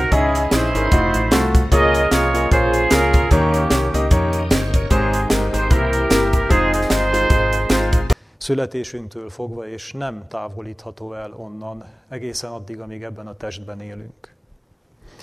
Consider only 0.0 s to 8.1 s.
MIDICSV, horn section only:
0, 0, Header, 1, 2, 480
1, 0, Start_track
1, 0, Tempo, 399202
1, 139, Time_signature, 4, 2, 24, 8
1, 9772, End_track
2, 0, Start_track
2, 0, Title_t, "Horn section"
2, 0, Program_c, 0, 61
2, 0, Note_on_c, 0, 70, 80
2, 132, Note_off_c, 0, 70, 0
2, 145, Note_on_c, 0, 68, 85
2, 153, Note_on_c, 0, 63, 61
2, 154, Note_on_c, 0, 64, 68
2, 405, Note_off_c, 0, 68, 0
2, 420, Note_on_c, 0, 68, 79
2, 609, Note_off_c, 0, 68, 0
2, 623, Note_off_c, 0, 64, 0
2, 625, Note_off_c, 0, 63, 0
2, 635, Note_on_c, 0, 72, 96
2, 637, Note_on_c, 0, 64, 67
2, 639, Note_on_c, 0, 63, 61
2, 1816, Note_off_c, 0, 64, 0
2, 1817, Note_off_c, 0, 63, 0
2, 1863, Note_off_c, 0, 72, 0
2, 2073, Note_on_c, 0, 75, 93
2, 2077, Note_on_c, 0, 68, 76
2, 2078, Note_on_c, 0, 70, 76
2, 2514, Note_off_c, 0, 75, 0
2, 2542, Note_off_c, 0, 68, 0
2, 2549, Note_on_c, 0, 73, 86
2, 2552, Note_on_c, 0, 65, 66
2, 2557, Note_on_c, 0, 68, 71
2, 2983, Note_off_c, 0, 70, 0
2, 3024, Note_off_c, 0, 68, 0
2, 3026, Note_off_c, 0, 73, 0
2, 3027, Note_off_c, 0, 65, 0
2, 3029, Note_on_c, 0, 72, 96
2, 3039, Note_on_c, 0, 68, 73
2, 3042, Note_on_c, 0, 65, 64
2, 3472, Note_off_c, 0, 72, 0
2, 3498, Note_off_c, 0, 65, 0
2, 3509, Note_on_c, 0, 70, 82
2, 3512, Note_on_c, 0, 65, 61
2, 3943, Note_off_c, 0, 68, 0
2, 3954, Note_off_c, 0, 65, 0
2, 3985, Note_on_c, 0, 67, 74
2, 3986, Note_off_c, 0, 70, 0
2, 3990, Note_on_c, 0, 61, 59
2, 3991, Note_on_c, 0, 58, 58
2, 4899, Note_off_c, 0, 58, 0
2, 4899, Note_off_c, 0, 61, 0
2, 4944, Note_off_c, 0, 67, 0
2, 5907, Note_on_c, 0, 68, 83
2, 5911, Note_on_c, 0, 63, 55
2, 5914, Note_on_c, 0, 60, 56
2, 6352, Note_off_c, 0, 68, 0
2, 6666, Note_on_c, 0, 72, 84
2, 6819, Note_off_c, 0, 63, 0
2, 6820, Note_off_c, 0, 60, 0
2, 6854, Note_off_c, 0, 72, 0
2, 6871, Note_on_c, 0, 70, 86
2, 6879, Note_on_c, 0, 67, 67
2, 6883, Note_on_c, 0, 64, 62
2, 7612, Note_off_c, 0, 70, 0
2, 7626, Note_on_c, 0, 70, 79
2, 7782, Note_off_c, 0, 67, 0
2, 7784, Note_off_c, 0, 64, 0
2, 7813, Note_off_c, 0, 70, 0
2, 7827, Note_on_c, 0, 68, 88
2, 7833, Note_on_c, 0, 63, 58
2, 7835, Note_on_c, 0, 60, 69
2, 8086, Note_off_c, 0, 68, 0
2, 8101, Note_on_c, 0, 68, 73
2, 8290, Note_off_c, 0, 68, 0
2, 8301, Note_off_c, 0, 63, 0
2, 8313, Note_on_c, 0, 68, 61
2, 8313, Note_on_c, 0, 72, 95
2, 8316, Note_on_c, 0, 63, 68
2, 8739, Note_off_c, 0, 60, 0
2, 9491, Note_off_c, 0, 68, 0
2, 9493, Note_off_c, 0, 63, 0
2, 9539, Note_off_c, 0, 72, 0
2, 9772, End_track
0, 0, End_of_file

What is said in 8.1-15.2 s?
születésünktől fogva, és nem távolítható el onnan egészen addig, amíg ebben a testben élünk.